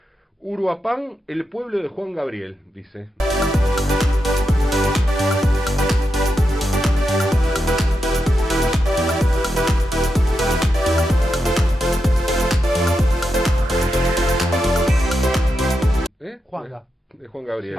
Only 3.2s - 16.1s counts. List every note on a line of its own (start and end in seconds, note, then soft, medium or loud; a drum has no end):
3.20 3.51 E4 loud
3.20 3.51 G4 medium
3.20 3.51 D5 loud
3.30 3.47 G1 medium
3.30 open hi-hat medium
3.42 closed hi-hat medium
3.42 high woodblock medium
3.42 shaker medium
3.54 3.71 G1 loud
3.54 3.75 D4 medium
3.54 3.75 G4 medium
3.54 3.75 B4 loud
3.54 kick loud
3.54 closed hi-hat medium
3.54 shaker medium
3.66 closed hi-hat soft
3.66 shaker soft
3.78 3.94 G1 medium
3.78 open hi-hat loud
3.78 high woodblock medium
3.89 4.10 D4 medium
3.89 4.10 G4 medium
3.89 4.10 B4 loud
3.89 closed hi-hat medium
3.89 shaker medium
4.01 4.18 G1 medium
4.01 kick loud
4.01 clap loud
4.01 closed hi-hat medium
4.01 shaker medium
4.13 closed hi-hat soft
4.13 shaker soft
4.25 4.42 G1 loud
4.25 4.38 D4 medium
4.25 4.38 G4 medium
4.25 4.38 B4 medium
4.25 open hi-hat loud
4.37 closed hi-hat medium
4.37 shaker medium
4.48 4.65 G1 loud
4.48 4.69 D4 medium
4.48 4.69 G4 medium
4.48 4.69 A4 medium
4.48 kick loud
4.48 closed hi-hat medium
4.48 shaker medium
4.60 closed hi-hat soft
4.60 shaker soft
4.72 4.89 G1 medium
4.72 4.93 D4 loud
4.72 4.93 G4 medium
4.72 4.93 B4 loud
4.72 open hi-hat loud
4.84 closed hi-hat soft
4.84 shaker medium
4.96 5.04 G1 medium
4.96 kick loud
4.96 clap loud
4.96 closed hi-hat medium
4.96 shaker medium
5.07 5.40 D4 loud
5.07 5.40 G4 medium
5.07 5.40 D5 loud
5.07 closed hi-hat soft
5.07 shaker soft
5.19 5.36 G2 medium
5.19 open hi-hat loud
5.31 closed hi-hat medium
5.31 high woodblock medium
5.31 shaker medium
5.43 5.60 G1 loud
5.43 5.64 D4 medium
5.43 5.64 G4 medium
5.43 5.64 B4 loud
5.43 kick loud
5.43 closed hi-hat medium
5.43 shaker medium
5.55 closed hi-hat soft
5.55 shaker soft
5.67 5.83 G1 medium
5.67 open hi-hat loud
5.67 high woodblock medium
5.78 5.99 D4 medium
5.78 5.99 G4 medium
5.78 5.99 B4 loud
5.78 closed hi-hat soft
5.78 shaker medium
5.90 6.07 G1 medium
5.90 kick loud
5.90 clap loud
5.90 closed hi-hat medium
5.90 shaker medium
6.02 closed hi-hat soft
6.02 shaker soft
6.14 6.30 G1 medium
6.14 6.27 D4 medium
6.14 6.27 G4 medium
6.14 6.27 B4 medium
6.14 open hi-hat loud
6.26 closed hi-hat medium
6.26 shaker medium
6.37 6.54 G1 loud
6.37 6.58 D4 medium
6.37 6.58 G4 medium
6.37 6.58 A4 medium
6.37 kick loud
6.37 closed hi-hat medium
6.37 shaker medium
6.49 closed hi-hat soft
6.49 shaker soft
6.61 6.78 G1 medium
6.61 open hi-hat loud
6.73 6.94 D4 medium
6.73 6.94 G4 medium
6.73 6.94 D5 medium
6.73 closed hi-hat soft
6.73 shaker medium
6.85 7.01 G1 medium
6.85 kick loud
6.85 clap loud
6.85 closed hi-hat medium
6.85 shaker medium
6.96 7.29 D4 medium
6.96 7.29 G4 medium
6.96 7.29 D5 medium
6.96 closed hi-hat soft
6.96 shaker soft
7.08 7.25 G2 loud
7.08 open hi-hat loud
7.20 closed hi-hat medium
7.20 high woodblock medium
7.20 shaker medium
7.32 7.49 E1 loud
7.32 7.53 E4 medium
7.32 7.53 G4 medium
7.32 7.53 B4 loud
7.32 kick loud
7.32 closed hi-hat medium
7.32 shaker medium
7.44 closed hi-hat soft
7.44 shaker soft
7.55 7.72 E1 medium
7.55 open hi-hat loud
7.55 ride medium
7.55 high woodblock medium
7.67 7.88 E4 medium
7.67 7.88 G4 medium
7.67 7.88 B4 loud
7.67 closed hi-hat medium
7.67 shaker medium
7.79 7.96 E1 medium
7.79 kick loud
7.79 clap loud
7.79 closed hi-hat medium
7.79 shaker medium
7.91 closed hi-hat soft
7.91 shaker soft
8.03 8.19 E1 medium
8.03 8.16 E4 medium
8.03 8.16 G4 medium
8.03 8.16 B4 medium
8.03 open hi-hat loud
8.03 ride medium
8.15 closed hi-hat medium
8.15 shaker medium
8.26 8.43 E1 loud
8.26 8.47 E4 medium
8.26 8.47 G4 medium
8.26 8.47 A4 medium
8.26 kick loud
8.26 closed hi-hat medium
8.26 shaker medium
8.38 closed hi-hat soft
8.38 shaker soft
8.50 8.67 E1 medium
8.50 8.71 E4 loud
8.50 8.71 G4 medium
8.50 8.71 B4 loud
8.50 open hi-hat loud
8.50 ride medium
8.62 closed hi-hat medium
8.62 shaker medium
8.74 8.82 E1 medium
8.74 kick loud
8.74 clap loud
8.74 closed hi-hat medium
8.74 shaker medium
8.85 9.18 E4 loud
8.85 9.18 G4 medium
8.85 9.18 D5 loud
8.85 closed hi-hat soft
8.85 shaker soft
8.97 9.14 E2 medium
8.97 open hi-hat medium
8.97 ride medium
9.09 closed hi-hat medium
9.09 high woodblock medium
9.09 shaker medium
9.21 9.38 E1 loud
9.21 9.42 E4 medium
9.21 9.42 G4 medium
9.21 9.42 B4 loud
9.21 kick loud
9.21 closed hi-hat medium
9.21 shaker medium
9.33 closed hi-hat soft
9.33 shaker soft
9.44 9.61 E1 medium
9.44 open hi-hat loud
9.44 ride medium
9.44 high woodblock medium
9.56 9.77 E4 loud
9.56 9.77 G4 medium
9.56 9.77 B4 loud
9.56 closed hi-hat medium
9.56 shaker medium
9.68 9.85 E1 medium
9.68 kick loud
9.68 clap loud
9.68 closed hi-hat medium
9.68 shaker medium
9.80 closed hi-hat soft
9.80 shaker soft
9.92 10.08 E1 loud
9.92 10.05 E4 medium
9.92 10.05 G4 medium
9.92 10.05 B4 medium
9.92 open hi-hat medium
9.92 ride medium
10.04 closed hi-hat medium
10.04 shaker medium
10.15 10.32 E1 loud
10.15 10.36 E4 medium
10.15 10.36 G4 medium
10.15 10.36 A4 medium
10.15 kick loud
10.15 closed hi-hat medium
10.15 shaker medium
10.27 closed hi-hat soft
10.27 shaker soft
10.39 10.56 E1 medium
10.39 10.60 E4 loud
10.39 10.60 G4 medium
10.39 10.60 B4 loud
10.39 open hi-hat loud
10.39 ride medium
10.51 closed hi-hat medium
10.51 shaker medium
10.63 10.71 E1 medium
10.63 kick loud
10.63 clap loud
10.63 closed hi-hat medium
10.63 shaker medium
10.74 11.07 E4 loud
10.74 11.07 G4 medium
10.74 11.07 D5 loud
10.74 closed hi-hat soft
10.74 shaker soft
10.86 11.03 E2 medium
10.86 open hi-hat medium
10.86 ride medium
10.98 closed hi-hat medium
10.98 high woodblock medium
10.98 shaker medium
11.10 11.27 F1 loud
11.10 11.31 F4 medium
11.10 11.31 A4 medium
11.10 11.31 C5 loud
11.10 kick loud
11.10 closed hi-hat medium
11.10 shaker medium
11.22 closed hi-hat soft
11.22 shaker soft
11.33 11.50 F1 medium
11.33 open hi-hat loud
11.33 ride medium
11.33 high woodblock medium
11.45 11.66 F4 medium
11.45 11.66 A4 medium
11.45 11.66 C5 loud
11.45 closed hi-hat medium
11.45 shaker medium
11.57 11.74 F1 medium
11.57 kick loud
11.57 clap loud
11.57 closed hi-hat medium
11.57 shaker medium
11.69 closed hi-hat soft
11.69 shaker soft
11.81 11.97 F1 loud
11.81 11.94 F4 medium
11.81 11.94 A4 medium
11.81 11.94 C5 medium
11.81 open hi-hat medium
11.81 ride medium
11.93 closed hi-hat medium
11.93 shaker medium
12.04 12.21 F1 loud
12.04 12.25 F4 medium
12.04 12.25 A4 medium
12.04 12.25 C5 medium
12.04 kick loud
12.04 closed hi-hat medium
12.04 shaker medium
12.16 closed hi-hat soft
12.16 shaker soft
12.28 12.45 F1 medium
12.28 12.49 F4 loud
12.28 12.49 A4 medium
12.28 12.49 C5 loud
12.28 open hi-hat loud
12.28 ride medium
12.40 closed hi-hat medium
12.40 shaker medium
12.52 12.60 F1 medium
12.52 kick loud
12.52 clap loud
12.52 closed hi-hat medium
12.52 shaker medium
12.63 12.96 F4 loud
12.63 12.96 A4 medium
12.63 12.96 D5 loud
12.63 closed hi-hat soft
12.63 shaker soft
12.75 12.92 F2 medium
12.75 open hi-hat medium
12.75 ride medium
12.87 closed hi-hat medium
12.87 high woodblock medium
12.87 shaker medium
12.99 13.16 F1 loud
12.99 13.20 C5 loud
12.99 kick loud
12.99 closed hi-hat medium
12.99 noise sweep medium
12.99 shaker medium
13.11 closed hi-hat soft
13.11 shaker soft
13.22 13.39 F1 medium
13.22 open hi-hat loud
13.22 ride medium
13.22 high woodblock medium
13.34 13.55 F4 medium
13.34 13.55 A4 medium
13.34 13.55 C5 loud
13.34 closed hi-hat medium
13.34 shaker medium
13.46 13.63 F1 medium
13.46 kick loud
13.46 clap loud
13.46 closed hi-hat medium
13.46 shaker medium
13.58 closed hi-hat soft
13.58 shaker soft
13.70 13.86 F1 loud
13.70 13.83 F4 medium
13.70 13.83 A4 medium
13.70 13.83 C5 medium
13.70 open hi-hat medium
13.70 ride medium
13.81 closed hi-hat medium
13.81 shaker medium
13.93 14.10 F1 loud
13.93 14.14 F4 medium
13.93 14.14 A4 medium
13.93 14.14 C5 medium
13.93 closed hi-hat medium
13.93 shaker medium
14.05 closed hi-hat soft
14.05 shaker soft
14.17 14.34 F1 medium
14.17 14.38 F4 loud
14.17 14.38 A4 medium
14.17 14.38 C5 loud
14.17 open hi-hat loud
14.17 ride medium
14.29 closed hi-hat medium
14.29 shaker medium
14.40 14.57 F2 loud
14.40 clap loud
14.40 closed hi-hat medium
14.40 shaker medium
14.52 14.85 F4 loud
14.52 14.85 A4 medium
14.52 14.85 D5 loud
14.52 closed hi-hat soft
14.52 shaker soft
14.64 14.81 F1 medium
14.64 open hi-hat medium
14.64 ride medium
14.76 closed hi-hat medium
14.76 high woodblock medium
14.76 shaker medium
14.87 15.05 C2 loud
14.87 16.07 G3 medium
14.87 16.07 C4 medium
14.87 15.09 E4 medium
14.87 16.07 E4 medium
14.87 15.09 G4 medium
14.87 16.07 G4 medium
14.87 15.09 C5 loud
14.87 kick loud
14.87 closed hi-hat medium
14.87 crash medium
14.87 shaker medium
15.00 closed hi-hat soft
15.00 shaker soft
15.11 15.28 C2 medium
15.11 open hi-hat loud
15.11 ride medium
15.11 high woodblock medium
15.23 15.44 E4 medium
15.23 15.44 G4 medium
15.23 15.44 C5 loud
15.23 closed hi-hat medium
15.23 shaker medium
15.35 15.52 C2 medium
15.35 kick loud
15.35 clap loud
15.35 closed hi-hat medium
15.35 shaker medium
15.47 closed hi-hat soft
15.47 shaker soft
15.59 15.75 C2 loud
15.59 15.72 E4 medium
15.59 15.72 G4 medium
15.59 15.72 C5 medium
15.59 open hi-hat medium
15.59 ride medium
15.70 closed hi-hat medium
15.70 shaker medium
15.82 15.99 C2 loud
15.82 16.03 E4 medium
15.82 16.03 G4 medium
15.82 16.03 A4 medium
15.82 kick loud
15.82 closed hi-hat medium
15.82 shaker medium
15.94 closed hi-hat soft
15.94 shaker soft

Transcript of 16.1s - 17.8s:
¿Eh? Juanga. De Juan Gabriel.